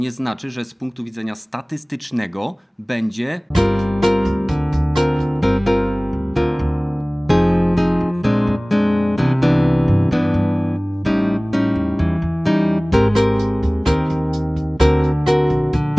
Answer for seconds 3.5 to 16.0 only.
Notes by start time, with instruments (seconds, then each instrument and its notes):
3.55 upright bass G1, nylon-string guitar G3 C4 F4 A#4, kick, cross-stick, closed hi-hat
3.79 closed hi-hat
4.02 nylon-string guitar C4 F4 A#4, cross-stick, closed hi-hat
4.25 upright bass D2, kick, closed hi-hat
4.48 upright bass D2, nylon-string guitar D3, kick, closed hi-hat
4.72 upright bass D2, closed hi-hat
4.95 nylon-string guitar C4 F4 A#4, cross-stick, closed hi-hat
5.19 kick, closed hi-hat
5.42 upright bass G1, nylon-string guitar G3 C4 F4 A#4
5.66 nylon-string guitar C4 F4 A#4
6.13 upright bass D2
6.36 upright bass D2, nylon-string guitar D3 C4 F4 A#4
6.59 upright bass D2
7.29 upright bass F1, nylon-string guitar F3 C4 D#4 G#4
7.77 nylon-string guitar C4 D#4 G#4
8.01 upright bass F2
8.23 upright bass A#1, nylon-string guitar A#2 G#3 C4 D4
8.47 upright bass F2
8.71 nylon-string guitar G#3 C4 D4
9.18 upright bass C2, nylon-string guitar C3 E3 B3 D4
9.42 nylon-string guitar E3 B3 D4
9.88 upright bass G2
10.11 upright bass G2, nylon-string guitar G2 E3 B3 D4
10.34 upright bass G2
11.05 upright bass A1, nylon-string guitar A2 G3 C#4 D#4
11.53 nylon-string guitar G3 C#4 D#4
11.75 upright bass E2
11.99 upright bass E2, nylon-string guitar E3
12.22 upright bass E2
12.46 nylon-string guitar G3 C#4 D#4
12.92 upright bass G#1, nylon-string guitar G#3 C4 G4 A#4, kick, closed hi-hat
13.15 nylon-string guitar C4 G4 A#4, cross-stick, closed hi-hat
13.39 closed hi-hat
13.63 upright bass D#2, kick, closed hi-hat
13.85 upright bass D#2, nylon-string guitar D#3 C4 G4 A#4, kick, cross-stick, closed hi-hat
14.10 upright bass D#2, closed hi-hat
14.33 closed hi-hat
14.56 kick, closed hi-hat
14.80 upright bass D2, nylon-string guitar D3 C4 F#4 A#4, kick, cross-stick, closed hi-hat
15.03 closed hi-hat
15.26 nylon-string guitar C4 F#4 A#4, cross-stick, closed hi-hat
15.50 upright bass A#1, kick, closed hi-hat
15.73 upright bass A#1, nylon-string guitar D3, kick, closed hi-hat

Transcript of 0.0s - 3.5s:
nie znaczy, że z punktu widzenia statystycznego będzie